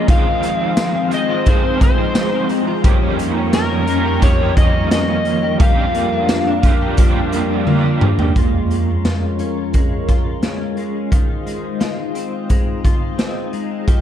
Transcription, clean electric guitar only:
Already playing: G#3 C#4
0.09 D#3 F4
0.26 C4
0.43 G#3
0.60 C4
0.78 G#3
0.95 C4
1.12 G#3
1.29 F4
1.46 D#3 F4
1.64 C4
1.81 G#3
1.98 C4
2.15 G#3
2.33 C4
2.50 G#3
2.67 F4
2.85 F3 G4
3.02 C#4
3.19 A#3
3.36 C#4
3.54 A#3
3.70 C#4
3.88 A#3
4.05 G4
4.22 F3 G4
4.40 C#4
4.57 A#3
4.74 C#4
4.91 A#3
5.08 C#4
5.26 A#3
5.43 G4
5.60 F3 G4
5.77 D4
5.95 A#3
6.12 D4
6.30 A#3
6.47 D4
6.64 A#3
6.81 G4
6.99 F3 G4
7.16 D4
7.33 A#3
7.50 D4
7.67 A#3
7.85 D4
8.02 A#3
8.19 G4
8.36 G#3 F4
8.71 G#3
9.05 F4
9.40 C#4
9.74 G#3
10.09 F4
10.43 C#4
10.78 G#3
11.12 D#3 F4
11.46 G#3
11.80 F4
12.15 C4
12.50 G#3
12.84 F4
13.18 C4
13.53 G#3
13.88 F3 G4

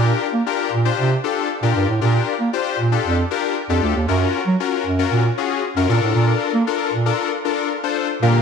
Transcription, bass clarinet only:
Already playing: A#2
0.34 A#3
0.72 A#2
0.98 C3
1.63 A#2
1.76 G2
1.89 A2
2.02 A#2
2.40 A#3
2.79 A#2
3.05 F2
3.70 F2
3.83 D2
3.96 D#2
4.08 F#2
4.47 F#3
4.86 F#2
5.12 A#2
5.77 F#2
5.90 A#2
6.02 A2
6.15 A#2
6.54 A#3
6.93 A#2
8.22 A#2

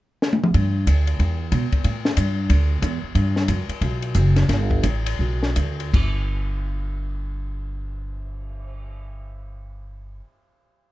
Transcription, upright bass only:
0.54 G2
0.87 D2
1.19 E2
1.52 B2
1.72 muted upright bass stroke
1.84 A2
2.17 G2
2.49 D2
2.82 E2
3.04 muted upright bass stroke
3.15 G2
3.48 F#2
3.69 muted upright bass stroke
3.81 B1
4.15 F#1
4.49 G1
4.83 A1
5.19 B1
5.56 D2
5.94 G1

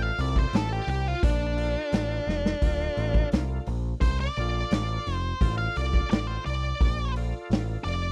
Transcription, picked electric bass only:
0.19 C2
0.53 A1
0.87 C2
1.23 A#1
1.93 A1
2.27 F1
2.62 D1
2.97 A1
3.33 C2
3.67 A#1
4.02 C2
4.37 A#1
4.71 A1
5.07 F1
5.41 A1
5.77 C2
6.12 A1
6.46 C2
6.80 A#1
7.50 A1
7.85 F1

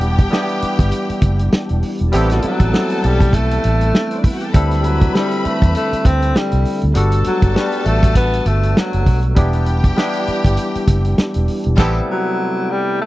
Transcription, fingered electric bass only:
Already playing: E1
0.63 muted fingered electric bass stroke
0.79 G1
1.10 muted fingered electric bass stroke
1.23 F#1
1.71 E1
2.01 E1
2.13 A1
2.60 A1
3.05 B1
3.65 A1
4.55 D2
5.46 muted fingered electric bass stroke
5.62 E2
5.93 muted fingered electric bass stroke
6.05 D2
6.36 muted fingered electric bass stroke
6.53 C2
6.83 D2
6.96 G1
7.43 G1
7.86 A1
8.46 G1
8.94 F#1
9.07 B1
9.37 E1
10.28 muted fingered electric bass stroke
10.45 G1
10.76 muted fingered electric bass stroke
10.88 F#1
11.36 E1
11.66 E1
11.78 A1

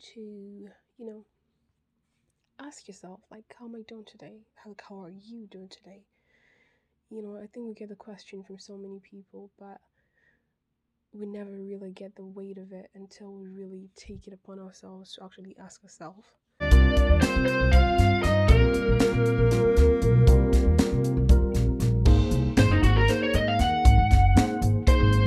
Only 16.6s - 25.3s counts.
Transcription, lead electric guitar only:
Already playing: D5
17.21 C5
17.46 C5
17.72 F5
18.23 D#5
18.48 A#4
22.59 C5
22.71 D#4
22.83 F#4
22.96 A#4
23.09 C5
23.23 C#5
23.36 D#5
23.48 F5
23.61 F#5
24.88 C5

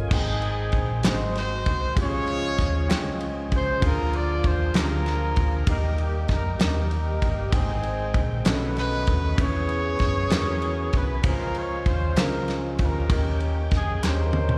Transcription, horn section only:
0.12 C4 D#4 G#4
1.05 D#4 F#4 C5
1.38 D#4 F#4 C5
2.00 F4 G#4 C#5
3.55 C5
3.85 F4 A#4
4.16 D5
4.47 C5
4.75 F4 A#4
5.68 D#4 G4 A#4
6.01 G4
6.32 A#4
6.61 D#4 G4 A#4
7.54 C4 D#4 G#4
8.47 D#4 F#4 B4
8.78 D#4 F#4 B4
9.40 G#4 C#5
10.96 B4
11.25 F4 A#4
11.58 C#5
11.87 C5
12.19 A#4
12.82 C#4 G4 A#4
13.75 G#4
14.05 A#3 C#4 G4 C5

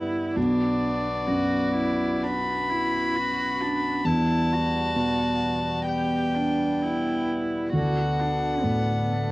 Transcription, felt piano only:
Already playing: G2 D3
0.36 B1
1.27 F#2
4.05 E2
4.96 B2
7.73 D2
8.64 A2

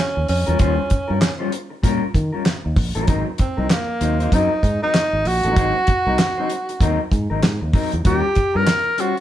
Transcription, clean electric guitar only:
0.15 muted clean electric guitar stroke
0.47 G3 C#4 F4 A#4
0.59 G3 C#4 F4 C5
0.78 muted clean electric guitar stroke
0.90 muted clean electric guitar stroke
1.08 G3 C#4 F4 A#4
1.20 muted clean electric guitar stroke
1.39 G3 C#4 F4 C5
1.52 muted clean electric guitar stroke
1.70 muted clean electric guitar stroke
1.83 G3 C#4 F4 A#4
2.14 muted clean electric guitar stroke
2.32 G3 C#4 F4 A#4
2.45 muted clean electric guitar stroke
2.65 muted clean electric guitar stroke
2.95 G3 C#4 F4 A#4
3.07 F#3 C4 D#4 A#4
3.26 muted clean electric guitar stroke
3.38 muted clean electric guitar stroke
3.57 F#3 C4 D#4 A#4
3.88 muted clean electric guitar stroke
4.00 F#3 C4 D#4 C5
4.20 F#3 C4 D#4 C5
4.33 F#3 C4 D#4 A#4
4.63 muted clean electric guitar stroke
4.82 F#3 C4 D#4 A#4
4.95 muted clean electric guitar stroke
5.13 muted clean electric guitar stroke
5.44 F#3 C4 D#4 A#4
5.57 F#3 C4 D#4 C5
5.75 muted clean electric guitar stroke
5.88 muted clean electric guitar stroke
6.07 F#3 C4 D#4 A#4
6.38 F#3 C4 D#4 C5
6.51 muted clean electric guitar stroke
6.69 muted clean electric guitar stroke
6.81 F#3 C4 D#4 A#4
7.12 muted clean electric guitar stroke
7.30 F#3 C4 D#4 A#4
7.43 muted clean electric guitar stroke
7.61 muted clean electric guitar stroke
7.73 F#3 C4 D#4 A#4
7.93 muted clean electric guitar stroke
8.04 G3 C#4 F4 A#4
8.24 muted clean electric guitar stroke
8.36 muted clean electric guitar stroke
8.54 G3 C#4 F4 A#4
8.66 muted clean electric guitar stroke
8.85 muted clean electric guitar stroke
8.98 G3 C#4 F4 C5
9.16 F4 C5

